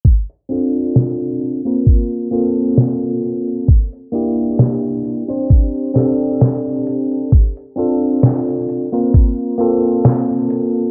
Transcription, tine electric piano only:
X:1
M:4/4
L:1/16
Q:"Swing 16ths" 1/4=66
K:F
V:1 name="Tine electric piano"
z2 [CDFA]4- [CDFA] [B,CFB]3 [B,CFA]6 | z2 [B,DEG]4- [B,DEG] [CDGc]3 [CDGA]6 | z2 [CDFA]4- [CDFA] [B,CFB]3 [B,CFA]6 |]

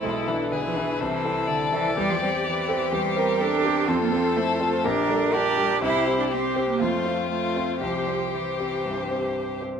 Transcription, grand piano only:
X:1
M:4/4
L:1/8
Q:1/4=124
K:Aphr
V:1 name="Grand piano"
=B,,, [DE=B]2 [DEB] C,, [CEA]2 [CEA] | [K:Cmix] E,, [CGc]2 [CGc] E,, [CGc]2 [CGc] | F,, [CAc]2 [CAc] B,,, [G,Gd]2 [G,Gd] | C,, [CGc]2 [CGc] F,, [CFc]2 [CFc] |
C,, [CGc]2 [CGc] G,, [CGc]2 [CGc] |]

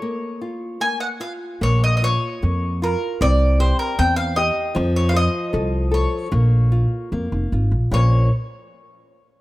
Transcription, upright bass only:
X:1
M:2/4
L:1/16
Q:1/4=77
K:Bbm
V:1 name="Upright bass" clef=bass
z8 | B,,,4 F,,4 | C,,4 =E,,4 | F,,4 C,,4 |
B,,,4 F,, F,,, A,,, B,,, | B,,,2 z6 |]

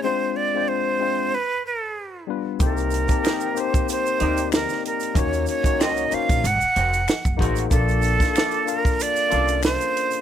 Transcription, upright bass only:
X:1
M:4/4
L:1/16
Q:"Swing 16ths" 1/4=94
K:Cdor
V:1 name="Upright bass" clef=bass
z16 | C,,3 z6 z D,,3 z3 | E,,2 z _D,,3 z B,,, _A,,, z F,,,2 z _G,,, =A,,,2 | B,,,3 z6 z C,,3 z3 |]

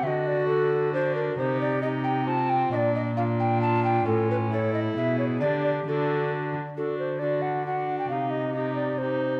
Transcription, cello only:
X:1
M:3/4
L:1/8
Q:1/4=134
K:Dphr
V:1 name="Cello" clef=bass
D,6 | C,6 | B,,6 | A,,4 =B,,2 |
D,2 D,3 z | D,6 | C,6 |]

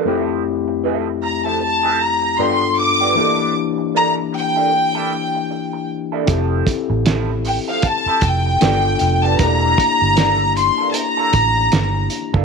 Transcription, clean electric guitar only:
X:1
M:4/4
L:1/16
Q:"Swing 16ths" 1/4=77
K:F
V:1 name="Clean electric guitar"
[F,CEA]2 z2 [F,CEA] z2 [F,CEA] z [F,CEA] z2 [F,=B,DG] z2 [F,B,DG] | [B,DEA]2 z2 [B,DEA] z2 [B,DEA] z [B,DEA] z4 z [B,DEA] | [F,CEA]2 z2 [F,CEA] z2 [F,CEA] z [F,CEA] z2 [F,=B,DG] z2 [F,B,DG] | [E,B,DA]2 z2 [E,B,DA] z2 [E,B,DA] z [E,B,DA] z4 z [E,B,DA] |]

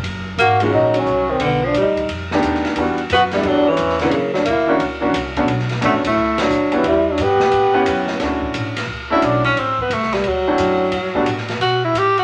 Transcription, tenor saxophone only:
X:1
M:4/4
L:1/8
Q:"Swing" 1/4=176
K:D
V:1 name="Tenor saxophone" clef=bass
z2 ^A, ^G, F, F,2 ^D, | D, =F, G,2 z4 | z2 B, G, F, E,2 D, | C, F, ^A,2 z4 |
z2 A, A,2 F,2 E, | G, F, B,4- B, z | z4 z E D C | =C B, A, G, F,4- |
F,2 z2 F E G F |]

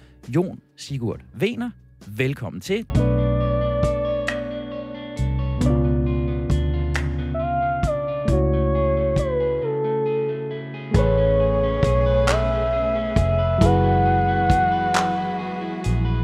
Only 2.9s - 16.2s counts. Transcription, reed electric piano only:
X:1
M:6/8
L:1/8
Q:3/8=45
K:A
V:1 name="Reed electric piano"
[B,,A,DB]6 | [B,,B,D^Ed]6 | [A,EF]6 | [A,GBc]6 |
[F,EGB]6 |]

